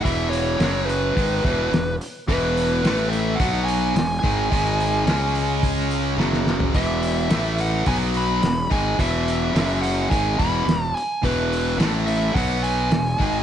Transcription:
0.03 0.57 E1 medium
0.03 0.59 E2 medium
0.03 0.60 B2 medium
0.03 0.60 E3 medium
0.03 0.30 E5 medium
0.03 kick medium
0.03 open hi-hat medium
0.30 0.89 C#5 medium
0.30 open hi-hat soft
0.59 1.12 F#1 medium
0.59 1.14 F#2 medium
0.59 1.15 C#3 medium
0.59 1.16 F#3 loud
0.59 snare loud
0.59 open hi-hat medium
0.85 1.94 B4 medium
0.89 open hi-hat soft
1.15 1.43 G#1 medium
1.15 1.42 G#2 medium
1.15 1.43 D#3 medium
1.15 1.44 G#3 medium
1.15 kick medium
1.15 open hi-hat soft
1.43 1.70 E1 medium
1.43 1.71 E2 medium
1.43 1.71 B2 medium
1.43 1.71 E3 medium
1.43 kick medium
1.43 open hi-hat soft
1.72 1.98 E1 medium
1.72 1.94 E2 medium
1.72 1.94 B2 medium
1.72 snare medium
1.72 open hi-hat soft
2.01 open hi-hat soft
2.28 2.80 E1 medium
2.28 2.83 E2 medium
2.28 2.83 B2 medium
2.28 2.83 E3 medium
2.28 3.15 B4 medium
2.28 kick medium
2.28 open hi-hat soft
2.57 open hi-hat soft
2.83 3.36 A1 medium
2.83 3.39 A2 medium
2.83 3.39 E3 medium
2.83 3.39 A3 medium
2.83 snare medium
2.83 open hi-hat medium
3.09 3.39 E5 medium
3.09 open hi-hat soft
3.36 3.94 B2 medium
3.36 3.64 F#5 medium
3.40 3.92 B1 medium
3.40 3.95 F#3 medium
3.40 3.95 B3 medium
3.40 kick medium
3.40 open hi-hat medium
3.65 4.18 G#5 medium
3.65 open hi-hat soft
3.95 4.22 E1 medium
3.95 4.17 E2 medium
3.95 4.17 B2 medium
3.95 snare medium
3.95 open hi-hat medium
4.19 4.49 G#2 medium
4.19 6.41 G#5 medium
4.23 4.50 G#1 medium
4.23 4.50 D#3 medium
4.23 4.50 G#3 medium
4.23 kick medium
4.23 open hi-hat soft
4.51 5.04 G#1 medium
4.51 5.06 G#2 medium
4.51 5.06 D#3 medium
4.51 5.05 G#3 medium
4.51 kick medium
4.51 open hi-hat medium
4.80 open hi-hat soft
5.06 6.15 C#2 medium
5.06 6.18 C#3 medium
5.06 6.18 G#3 medium
5.06 6.19 C#4 medium
5.06 snare loud
5.06 open hi-hat medium
5.35 open hi-hat soft
5.63 kick medium
5.63 open hi-hat medium
5.91 open hi-hat soft
6.18 6.71 F#1 medium
6.18 6.73 F#2 medium
6.18 6.74 C#3 medium
6.18 6.74 F#3 medium
6.18 snare soft
6.33 snare soft
6.47 snare medium
6.60 floor tom medium
6.74 7.27 E1 medium
6.74 7.30 E2 medium
6.74 7.29 B2 medium
6.74 7.29 E3 loud
6.74 7.62 E5 medium
6.74 kick medium
6.74 open hi-hat medium
7.03 open hi-hat soft
7.30 7.83 A1 medium
7.30 7.86 A2 medium
7.30 7.86 E3 medium
7.30 7.86 A3 medium
7.30 snare loud
7.30 open hi-hat medium
7.58 7.87 F#5 medium
7.58 open hi-hat soft
7.86 8.39 B1 medium
7.86 8.42 B2 medium
7.86 8.42 F#3 medium
7.86 8.43 B3 medium
7.86 7.95 G#5 medium
7.86 kick medium
7.86 open hi-hat medium
8.14 8.68 B5 medium
8.14 open hi-hat soft
8.43 8.69 E1 medium
8.43 8.65 E2 medium
8.43 8.65 B2 medium
8.43 snare medium
8.43 open hi-hat medium
8.70 8.97 G#1 medium
8.70 8.98 G#2 medium
8.70 8.98 D#3 medium
8.70 8.98 G#3 medium
8.70 9.00 G#5 medium
8.70 kick medium
8.70 open hi-hat soft
8.99 9.51 E1 medium
8.99 9.54 E2 medium
8.99 9.54 B2 medium
8.99 9.55 E3 loud
8.99 9.86 E5 medium
8.99 kick medium
8.99 open hi-hat medium
9.28 open hi-hat soft
9.54 10.08 F#1 medium
9.54 10.10 F#2 medium
9.54 10.10 C#3 medium
9.54 10.11 F#3 medium
9.54 snare medium
9.54 open hi-hat medium
9.81 10.09 F#5 medium
9.81 open hi-hat soft
10.10 10.37 G#1 medium
10.10 10.38 G#2 medium
10.10 10.38 D#3 medium
10.10 10.39 G#3 medium
10.10 10.39 G#5 medium
10.10 kick medium
10.10 open hi-hat medium
10.39 10.65 E1 medium
10.39 10.65 E2 medium
10.39 10.65 B2 medium
10.39 10.67 E3 medium
10.39 10.84 B5 medium
10.39 kick medium
10.39 open hi-hat soft
10.66 10.93 E1 medium
10.66 10.89 E2 medium
10.66 10.89 B2 medium
10.66 snare medium
10.66 open hi-hat medium
10.84 10.97 A5 medium
10.94 11.24 G#5 medium
10.94 open hi-hat soft
11.24 11.76 E1 medium
11.24 11.79 E2 medium
11.24 11.78 B2 medium
11.24 11.78 E3 medium
11.24 11.76 B4 medium
11.24 kick medium
11.24 open hi-hat medium
11.53 open hi-hat soft
11.78 12.31 A1 medium
11.78 12.34 A2 medium
11.78 12.34 E3 medium
11.78 12.35 A3 medium
11.78 snare loud
11.78 open hi-hat medium
12.07 12.36 E5 medium
12.07 open hi-hat soft
12.34 12.87 B1 medium
12.34 12.91 B2 medium
12.34 12.91 F#3 medium
12.34 12.92 B3 medium
12.34 12.63 F#5 medium
12.34 kick loud
12.34 open hi-hat medium
12.64 13.43 G#5 medium
12.64 open hi-hat soft
12.91 13.17 E1 medium
12.91 13.14 E2 medium
12.91 13.14 B2 medium
12.91 snare medium
12.91 open hi-hat medium
13.18 13.43 G#1 medium
13.18 13.43 G#2 medium
13.18 13.43 D#3 medium
13.18 13.43 G#3 medium
13.18 kick medium
13.18 open hi-hat soft

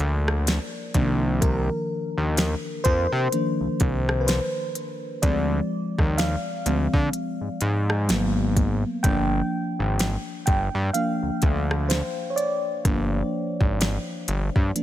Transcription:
0.00 0.59 D2 medium
0.00 0.90 D5 loud
0.28 cross-stick loud
0.47 snare loud
0.47 closed hi-hat medium
0.94 1.70 C2 loud
0.94 3.31 D#3 medium
0.94 3.32 F3 medium
0.94 3.32 A#3 medium
0.94 3.32 D4 medium
0.94 kick medium
0.94 closed hi-hat medium
1.41 2.89 A#4 medium
1.41 kick loud
1.41 closed hi-hat medium
2.18 2.55 D#2 medium
2.37 snare loud
2.37 closed hi-hat medium
2.84 3.07 F2 medium
2.84 3.76 C5 loud
2.84 kick loud
2.84 closed hi-hat medium
3.12 3.28 C3 loud
3.32 3.76 D#3 soft
3.32 3.76 F3 soft
3.32 3.76 A#3 soft
3.32 3.77 D4 medium
3.32 closed hi-hat medium
3.60 3.68 C2 medium
3.80 4.40 C2 medium
3.80 kick loud
3.80 closed hi-hat medium
4.09 cross-stick loud
4.21 4.27 B4 medium
4.27 5.25 C5 medium
4.27 snare loud
4.27 closed hi-hat medium
4.75 closed hi-hat medium
5.22 5.61 D2 loud
5.22 6.65 F3 medium
5.22 6.66 G#3 medium
5.22 6.66 C4 medium
5.22 6.21 D5 medium
5.22 kick loud
5.22 closed hi-hat medium
5.98 6.36 D#2 medium
5.98 kick medium
5.98 cross-stick medium
6.18 8.52 F5 loud
6.18 snare loud
6.18 closed hi-hat medium
6.66 6.88 D2 loud
6.66 7.10 F3 medium
6.66 7.10 G#3 soft
6.66 7.10 C4 medium
6.66 closed hi-hat medium
6.94 7.09 D3 loud
6.94 kick medium
7.13 closed hi-hat medium
7.41 7.49 G#2 medium
7.61 8.11 G#2 medium
7.61 closed hi-hat medium
7.90 cross-stick loud
8.08 8.84 G#1 loud
8.08 8.75 F#3 medium
8.08 8.75 A#3 medium
8.08 8.75 B3 medium
8.08 snare loud
8.08 closed hi-hat medium
8.56 kick medium
8.56 closed hi-hat medium
9.03 9.42 G1 loud
9.03 10.93 F3 medium
9.03 10.94 A#3 medium
9.03 10.94 D4 medium
9.03 10.45 G5 loud
9.03 kick loud
9.03 closed hi-hat medium
9.79 10.17 G#1 medium
9.99 snare loud
9.99 closed hi-hat medium
10.46 10.69 G1 loud
10.46 10.95 G5 loud
10.46 kick loud
10.46 closed hi-hat medium
10.75 10.90 G2 loud
10.93 11.38 F3 soft
10.93 11.38 A#3 soft
10.93 11.38 D4 medium
10.93 11.92 F5 medium
10.93 closed hi-hat medium
11.23 11.30 D2 soft
11.42 12.02 D2 medium
11.42 kick loud
11.42 closed hi-hat medium
11.71 cross-stick loud
11.89 12.32 C5 medium
11.89 snare loud
11.89 closed hi-hat medium
12.30 12.37 C#5 medium
12.36 13.28 D5 medium
12.36 closed hi-hat medium
12.84 13.23 G1 loud
12.84 14.24 F3 medium
12.84 14.24 A#3 medium
12.84 14.24 D4 medium
12.84 kick loud
12.84 closed hi-hat medium
13.61 13.98 G#1 medium
13.61 kick medium
13.81 snare loud
13.81 closed hi-hat medium
14.28 14.50 G1 loud
14.28 closed hi-hat medium
14.56 14.71 G2 loud
14.56 kick medium
14.75 14.83 F3 soft
14.75 14.83 A#3 soft
14.75 14.83 D4 medium
14.75 closed hi-hat medium

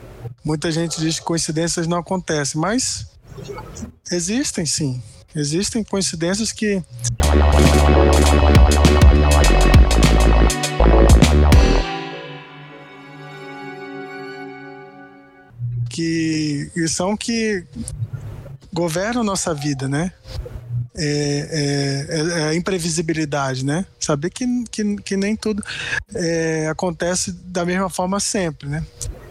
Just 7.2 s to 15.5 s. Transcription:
7.20 7.50 D2 loud
7.20 11.48 D3 medium
7.20 11.52 D3 medium
7.20 9.40 C#4 medium
7.20 11.48 F#4 medium
7.20 11.52 F#5 medium
7.20 snare soft
7.20 closed hi-hat medium
7.52 8.39 D2 loud
7.52 closed hi-hat soft
7.56 closed hi-hat soft
7.59 closed hi-hat soft
7.62 snare loud
7.62 closed hi-hat soft
7.65 closed hi-hat medium
7.69 closed hi-hat soft
7.74 closed hi-hat soft
7.78 11.52 C#5 medium
7.78 closed hi-hat medium
7.84 cross-stick soft
7.96 8.14 E4 medium
7.96 8.14 F#4 medium
7.96 8.14 A4 medium
7.96 8.14 C#5 loud
8.13 closed hi-hat medium
8.16 closed hi-hat soft
8.22 closed hi-hat soft
8.26 closed hi-hat medium
8.42 8.99 D2 loud
8.55 kick loud
8.71 closed hi-hat medium
8.85 snare loud
8.85 closed hi-hat medium
9.01 9.42 D2 loud
9.01 kick loud
9.14 cross-stick soft
9.31 closed hi-hat medium
9.44 9.88 F#1 loud
9.44 11.50 B3 medium
9.44 closed hi-hat medium
9.61 closed hi-hat medium
9.74 kick loud
9.91 10.47 A1 medium
9.91 closed hi-hat medium
10.03 snare loud
10.03 closed hi-hat medium
10.20 cross-stick soft
10.20 closed hi-hat soft
10.50 closed hi-hat medium
10.63 closed hi-hat medium
10.80 11.20 A1 loud
10.93 11.05 E4 medium
10.93 11.05 F#4 medium
10.93 11.05 A4 medium
10.93 11.05 C#5 medium
11.09 kick medium
11.09 closed hi-hat medium
11.22 11.51 D2 loud
11.22 snare loud
11.22 closed hi-hat medium
11.51 11.80 E1 loud
11.51 11.80 E3 medium
11.51 13.85 C#4 medium
11.51 11.75 C#4 medium
11.51 11.80 C#4 medium
11.51 11.75 F#4 medium
11.51 11.80 F#4 medium
11.51 11.75 G4 medium
11.51 11.80 G4 medium
11.51 11.75 B4 medium
11.51 kick loud
11.51 crash medium
11.62 13.85 G4 medium
12.00 14.15 F#5 medium

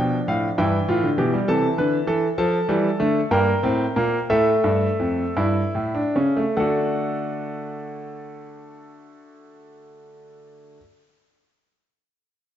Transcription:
0.00 0.17 B2 medium
0.00 0.56 F3 medium
0.00 0.56 D4 medium
0.00 0.17 G5 medium
0.28 0.47 A2 medium
0.28 0.47 F5 medium
0.58 0.77 G2 medium
0.58 1.02 E3 medium
0.58 0.77 E4 medium
0.58 1.46 G5 medium
0.88 1.07 A2 medium
0.88 1.07 F4 medium
1.03 1.18 D3 medium
1.18 1.37 B2 medium
1.18 1.33 E3 medium
1.18 1.37 G4 medium
1.33 1.48 G3 medium
1.48 1.67 C3 medium
1.48 2.06 E3 medium
1.48 1.67 A4 medium
1.48 2.36 A5 medium
1.78 1.97 D3 medium
1.78 1.97 B4 medium
2.07 2.26 E3 medium
2.07 2.26 A4 medium
2.38 2.57 F3 medium
2.38 3.28 A4 medium
2.38 3.28 A5 medium
2.69 2.88 E3 medium
2.69 2.88 G3 medium
3.00 3.19 D3 medium
3.00 3.19 A3 medium
3.31 3.51 G2 medium
3.31 3.51 A#3 medium
3.31 4.26 A#4 medium
3.31 4.26 G5 medium
3.63 3.84 A2 medium
3.63 3.83 C4 medium
3.96 4.17 A#2 medium
3.96 4.17 A#3 medium
4.30 4.51 A2 medium
4.30 5.33 A3 medium
4.30 6.53 A4 medium
4.30 6.53 E5 medium
4.64 4.86 G2 medium
4.99 5.22 F2 medium
5.37 5.60 G2 medium
5.37 5.93 E4 medium
5.75 6.00 A2 medium
5.95 6.14 D4 medium
6.16 6.41 C#3 medium
6.16 6.35 C#4 medium
6.37 6.55 A3 medium
6.57 10.77 D3 medium
6.57 10.77 A3 medium
6.57 10.80 D4 medium
6.57 10.80 F#4 medium
6.57 10.77 A4 medium
6.57 10.77 F#5 medium

